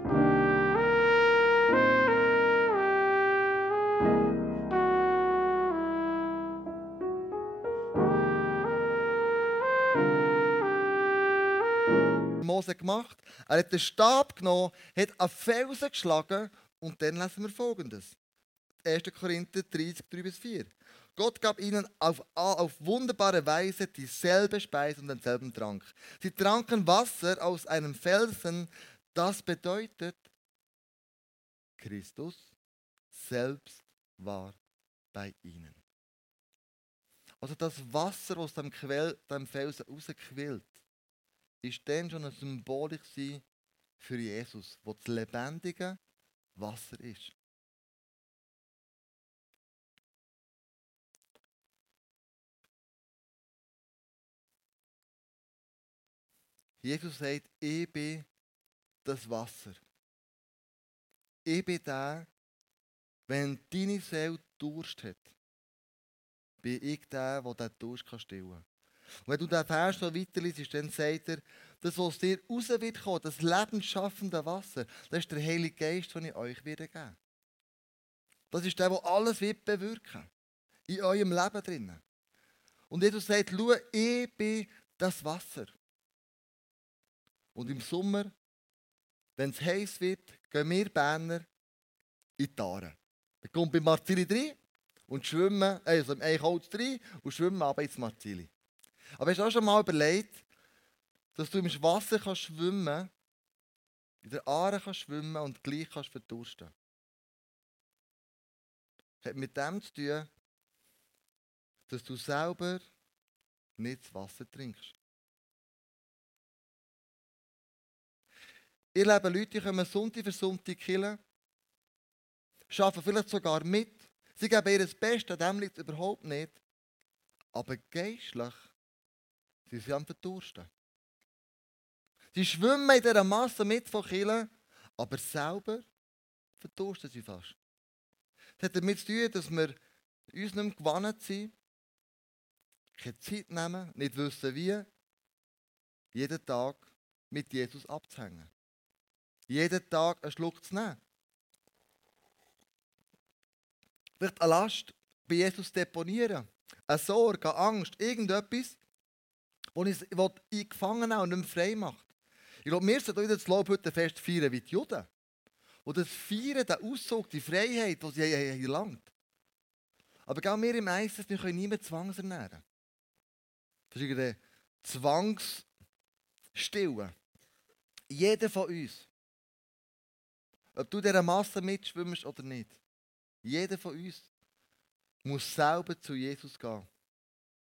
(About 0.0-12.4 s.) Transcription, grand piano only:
0, 0, Header, 1, 2, 480
1, 0, Start_track
1, 0, Tempo, 983607
1, 38, Time_signature, 4, 2, 24, 8
1, 6062, End_track
2, 0, Start_track
2, 0, Title_t, "Grand piano"
2, 0, Program_c, 0, 0
2, 0, Control_c, 0, 64, 127
2, 0, Note_on_c, 0, 65, 49
2, 23, Note_on_c, 0, 36, 52
2, 33, Note_on_c, 0, 48, 48
2, 43, Control_c, 0, 64, 0
2, 56, Note_on_c, 0, 51, 49
2, 64, Note_on_c, 0, 58, 48
2, 76, Note_on_c, 0, 62, 61
2, 134, Control_c, 0, 64, 127
2, 144, Note_off_c, 0, 65, 0
2, 823, Note_on_c, 0, 46, 44
2, 835, Note_on_c, 0, 60, 39
2, 839, Note_on_c, 0, 63, 45
2, 1945, Note_off_c, 0, 36, 0
2, 1949, Note_off_c, 0, 48, 0
2, 1950, Note_off_c, 0, 46, 0
2, 1952, Note_on_c, 0, 36, 51
2, 1956, Note_off_c, 0, 60, 0
2, 1956, Note_on_c, 0, 48, 43
2, 1958, Note_off_c, 0, 63, 0
2, 1961, Control_c, 0, 64, 0
2, 1962, Note_on_c, 0, 52, 46
2, 1963, Note_off_c, 0, 51, 0
2, 1964, Note_on_c, 0, 56, 47
2, 1968, Note_off_c, 0, 58, 0
2, 1973, Note_off_c, 0, 62, 0
2, 1976, Note_on_c, 0, 58, 46
2, 1977, Note_on_c, 0, 75, 56
2, 2039, Control_c, 0, 64, 127
2, 3251, Note_on_c, 0, 64, 43
2, 3420, Note_on_c, 0, 66, 44
2, 3492, Note_off_c, 0, 64, 0
2, 3571, Note_on_c, 0, 68, 45
2, 3706, Note_off_c, 0, 66, 0
2, 3730, Note_on_c, 0, 70, 49
2, 3812, Note_off_c, 0, 68, 0
2, 3869, Note_off_c, 0, 48, 0
2, 3876, Note_off_c, 0, 56, 0
2, 3876, Note_on_c, 0, 41, 46
2, 3876, Note_on_c, 0, 48, 41
2, 3878, Note_off_c, 0, 36, 0
2, 3880, Note_off_c, 0, 58, 0
2, 3882, Note_on_c, 0, 67, 52
2, 3883, Note_off_c, 0, 52, 0
2, 3883, Note_on_c, 0, 51, 40
2, 3884, Note_on_c, 0, 56, 42
2, 3885, Control_c, 0, 64, 0
2, 3887, Note_on_c, 0, 58, 44
2, 3890, Note_off_c, 0, 75, 0
2, 3967, Control_c, 0, 64, 127
2, 3972, Note_off_c, 0, 70, 0
2, 4844, Note_off_c, 0, 48, 0
2, 4851, Note_on_c, 0, 48, 41
2, 4855, Note_on_c, 0, 50, 37
2, 4859, Note_on_c, 0, 55, 35
2, 4861, Note_on_c, 0, 65, 42
2, 5794, Note_on_c, 0, 46, 46
2, 5798, Note_off_c, 0, 41, 0
2, 5801, Note_off_c, 0, 51, 0
2, 5801, Note_off_c, 0, 67, 0
2, 5802, Note_off_c, 0, 56, 0
2, 5804, Note_off_c, 0, 58, 0
2, 5804, Note_on_c, 0, 52, 43
2, 5805, Note_off_c, 0, 48, 0
2, 5805, Control_c, 0, 64, 0
2, 5807, Note_off_c, 0, 50, 0
2, 5809, Note_off_c, 0, 55, 0
2, 5809, Note_on_c, 0, 56, 47
2, 5810, Note_off_c, 0, 65, 0
2, 5813, Note_on_c, 0, 61, 47
2, 5820, Note_on_c, 0, 70, 56
2, 5884, Control_c, 0, 64, 127
2, 6062, Note_off_c, 0, 46, 0
2, 6062, Note_off_c, 0, 52, 0
2, 6062, Note_off_c, 0, 56, 0
2, 6062, Note_off_c, 0, 61, 0
2, 6062, Note_off_c, 0, 70, 0
2, 6062, End_track
0, 0, End_of_file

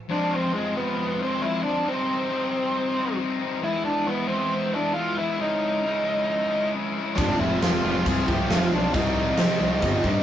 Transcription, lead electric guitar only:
0, 0, Header, 1, 2, 480
1, 0, Start_track
1, 0, Tempo, 441826
1, 103, Time_signature, 4, 2, 24, 8
1, 11108, End_track
2, 0, Start_track
2, 0, Title_t, "Lead electric guitar"
2, 0, Program_c, 0, 29
2, 122, Note_on_c, 0, 62, 98
2, 338, Note_on_c, 0, 60, 79
2, 361, Note_off_c, 0, 62, 0
2, 579, Note_off_c, 0, 60, 0
2, 584, Note_on_c, 0, 56, 80
2, 809, Note_off_c, 0, 56, 0
2, 837, Note_on_c, 0, 59, 97
2, 1324, Note_off_c, 0, 59, 0
2, 1329, Note_on_c, 0, 60, 100
2, 1541, Note_on_c, 0, 64, 100
2, 1566, Note_off_c, 0, 60, 0
2, 1765, Note_off_c, 0, 64, 0
2, 1770, Note_on_c, 0, 62, 94
2, 2028, Note_off_c, 0, 62, 0
2, 2045, Note_on_c, 0, 60, 96
2, 3438, Note_off_c, 0, 60, 0
2, 3955, Note_on_c, 0, 64, 102
2, 4177, Note_off_c, 0, 64, 0
2, 4182, Note_on_c, 0, 62, 85
2, 4414, Note_on_c, 0, 59, 89
2, 4436, Note_off_c, 0, 62, 0
2, 4646, Note_off_c, 0, 59, 0
2, 4650, Note_on_c, 0, 60, 97
2, 5147, Note_on_c, 0, 62, 100
2, 5158, Note_off_c, 0, 60, 0
2, 5364, Note_off_c, 0, 62, 0
2, 5368, Note_on_c, 0, 65, 103
2, 5630, Note_off_c, 0, 65, 0
2, 5634, Note_on_c, 0, 64, 101
2, 5859, Note_off_c, 0, 64, 0
2, 5882, Note_on_c, 0, 63, 88
2, 7275, Note_off_c, 0, 63, 0
2, 7781, Note_on_c, 0, 62, 89
2, 8031, Note_off_c, 0, 62, 0
2, 8035, Note_on_c, 0, 64, 87
2, 8258, Note_off_c, 0, 64, 0
2, 8281, Note_on_c, 0, 65, 94
2, 8519, Note_off_c, 0, 65, 0
2, 8532, Note_on_c, 0, 65, 99
2, 8747, Note_off_c, 0, 65, 0
2, 8780, Note_on_c, 0, 68, 103
2, 8986, Note_off_c, 0, 68, 0
2, 8990, Note_on_c, 0, 67, 96
2, 9238, Note_off_c, 0, 67, 0
2, 9257, Note_on_c, 0, 65, 96
2, 9470, Note_off_c, 0, 65, 0
2, 9474, Note_on_c, 0, 62, 89
2, 9696, Note_off_c, 0, 62, 0
2, 9709, Note_on_c, 0, 63, 89
2, 11108, Note_off_c, 0, 63, 0
2, 11108, End_track
0, 0, End_of_file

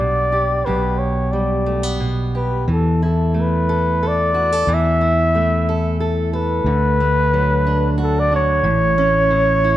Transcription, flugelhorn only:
0, 0, Header, 1, 2, 480
1, 0, Start_track
1, 0, Tempo, 665188
1, 482, Time_signature, 3, 2, 24, 8
1, 7044, End_track
2, 0, Start_track
2, 0, Title_t, "Flugelhorn"
2, 0, Program_c, 0, 56
2, 0, Note_on_c, 0, 74, 91
2, 469, Note_on_c, 0, 71, 74
2, 480, Note_off_c, 0, 74, 0
2, 708, Note_on_c, 0, 73, 68
2, 718, Note_off_c, 0, 71, 0
2, 949, Note_on_c, 0, 74, 66
2, 960, Note_off_c, 0, 73, 0
2, 1443, Note_off_c, 0, 74, 0
2, 1701, Note_on_c, 0, 71, 63
2, 1923, Note_off_c, 0, 71, 0
2, 1963, Note_on_c, 0, 69, 65
2, 2175, Note_off_c, 0, 69, 0
2, 2197, Note_on_c, 0, 69, 61
2, 2456, Note_on_c, 0, 71, 75
2, 2467, Note_off_c, 0, 69, 0
2, 2939, Note_on_c, 0, 74, 88
2, 2950, Note_off_c, 0, 71, 0
2, 3416, Note_on_c, 0, 76, 100
2, 3427, Note_off_c, 0, 74, 0
2, 4353, Note_off_c, 0, 76, 0
2, 4580, Note_on_c, 0, 71, 101
2, 5739, Note_off_c, 0, 71, 0
2, 5796, Note_on_c, 0, 69, 85
2, 5912, Note_on_c, 0, 74, 99
2, 5922, Note_off_c, 0, 69, 0
2, 6016, Note_off_c, 0, 74, 0
2, 6030, Note_on_c, 0, 73, 109
2, 7044, Note_off_c, 0, 73, 0
2, 7044, End_track
0, 0, End_of_file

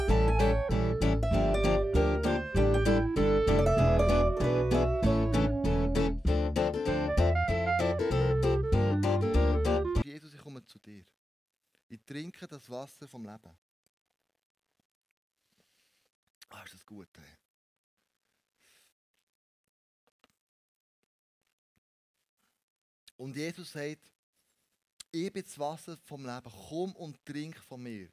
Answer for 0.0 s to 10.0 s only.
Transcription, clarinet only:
0, 0, Header, 1, 2, 480
1, 0, Start_track
1, 0, Key_signature, -1, "minor"
1, 0, Tempo, 308642
1, 128, Time_signature, 4, 2, 24, 8
1, 15585, End_track
2, 0, Start_track
2, 0, Title_t, "Clarinet"
2, 0, Program_c, 0, 71
2, 123, Note_on_c, 0, 69, 84
2, 615, Note_on_c, 0, 73, 88
2, 638, Note_off_c, 0, 69, 0
2, 1072, Note_on_c, 0, 69, 94
2, 1095, Note_off_c, 0, 73, 0
2, 1847, Note_off_c, 0, 69, 0
2, 2065, Note_on_c, 0, 67, 79
2, 3508, Note_off_c, 0, 67, 0
2, 3945, Note_on_c, 0, 67, 82
2, 4403, Note_off_c, 0, 67, 0
2, 4448, Note_on_c, 0, 64, 82
2, 4895, Note_off_c, 0, 64, 0
2, 4920, Note_on_c, 0, 69, 107
2, 5875, Note_on_c, 0, 68, 89
2, 5899, Note_off_c, 0, 69, 0
2, 6336, Note_on_c, 0, 66, 78
2, 6359, Note_off_c, 0, 68, 0
2, 7818, Note_on_c, 0, 64, 81
2, 7841, Note_off_c, 0, 66, 0
2, 8282, Note_on_c, 0, 62, 69
2, 8306, Note_off_c, 0, 64, 0
2, 8566, Note_on_c, 0, 61, 70
2, 8590, Note_off_c, 0, 62, 0
2, 9529, Note_off_c, 0, 61, 0
2, 10686, Note_on_c, 0, 72, 72
2, 10952, Note_off_c, 0, 72, 0
2, 11011, Note_on_c, 0, 74, 77
2, 11194, Note_on_c, 0, 76, 69
2, 11217, Note_off_c, 0, 74, 0
2, 11423, Note_off_c, 0, 76, 0
2, 11432, Note_on_c, 0, 77, 88
2, 11633, Note_on_c, 0, 76, 73
2, 11656, Note_off_c, 0, 77, 0
2, 11909, Note_off_c, 0, 76, 0
2, 11918, Note_on_c, 0, 77, 95
2, 12144, Note_on_c, 0, 74, 74
2, 12167, Note_off_c, 0, 77, 0
2, 12425, Note_on_c, 0, 70, 73
2, 12449, Note_off_c, 0, 74, 0
2, 12612, Note_on_c, 0, 69, 74
2, 12635, Note_off_c, 0, 70, 0
2, 12764, Note_on_c, 0, 70, 80
2, 12787, Note_off_c, 0, 69, 0
2, 12909, Note_on_c, 0, 69, 74
2, 12933, Note_off_c, 0, 70, 0
2, 13125, Note_on_c, 0, 67, 64
2, 13148, Note_off_c, 0, 69, 0
2, 13392, Note_off_c, 0, 67, 0
2, 13421, Note_on_c, 0, 69, 71
2, 13601, Note_on_c, 0, 70, 75
2, 13624, Note_off_c, 0, 69, 0
2, 13871, Note_on_c, 0, 62, 61
2, 13894, Note_off_c, 0, 70, 0
2, 14068, Note_on_c, 0, 65, 58
2, 14092, Note_off_c, 0, 62, 0
2, 14335, Note_off_c, 0, 65, 0
2, 14344, Note_on_c, 0, 69, 76
2, 14545, Note_on_c, 0, 70, 93
2, 14568, Note_off_c, 0, 69, 0
2, 14822, Note_off_c, 0, 70, 0
2, 14830, Note_on_c, 0, 69, 67
2, 15021, Note_on_c, 0, 67, 67
2, 15045, Note_off_c, 0, 69, 0
2, 15300, Note_off_c, 0, 67, 0
2, 15308, Note_on_c, 0, 65, 71
2, 15528, Note_on_c, 0, 64, 65
2, 15552, Note_off_c, 0, 65, 0
2, 15585, Note_off_c, 0, 64, 0
2, 15585, End_track
0, 0, End_of_file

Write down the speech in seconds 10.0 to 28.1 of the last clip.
Jesus, ich komme zu dir. Ich trinke das Wasser vom Leben. Ah, ist das gut, ey. Und Jesus sagt, ich bin das Wasser vom Leben, komm und trink von mir.